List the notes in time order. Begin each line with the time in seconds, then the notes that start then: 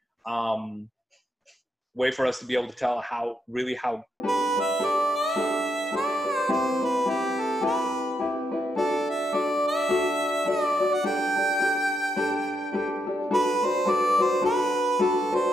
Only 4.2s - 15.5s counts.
4.23 D4 G4 A4 B4
4.28 B4
4.57 D4 G4 B4 E5
4.80 D4 G4 A4 B4
4.85 D5
5.17 E5
5.36 D4 G4 A4 B4
5.92 D4 G4 A4 B4 D5
6.24 D4 G4 B4
6.36 C5
6.49 C4 E4 G4 B4 C5
6.81 C4 E4 B4
7.06 C4 E4 G4 B4
7.10 G4
7.40 A4
7.61 C4 E4 G4 B4
8.19 C4 E4 G4 B4
8.51 C4 E4 B4
8.76 D4 F#4 A4 D5
9.09 E5
9.33 D4 F#4 A4 D5
9.67 E5
9.89 D4 F#4 A4 D5
10.46 D4 F#4 A4 D5
10.79 D4 F#4 D5
10.94 F#5
11.04 D4 G4 A4 B4 G5
11.36 D4 G4 A4
11.61 D4 G4 A4 B4
12.16 D4 G4 A4 B4
12.73 D4 G4 A4 B4
13.07 D4 G4 A4
13.31 D4 F#4 A4 B4
13.63 D4 F#4 B4 C5
13.85 D4 F#4 A4 B4
13.90 D5
14.19 D4 F#4 B4 C5
14.42 D4 F#4 A4 B4
14.99 D4 F#4 A4 B4
15.32 D4 F#4 B4 C5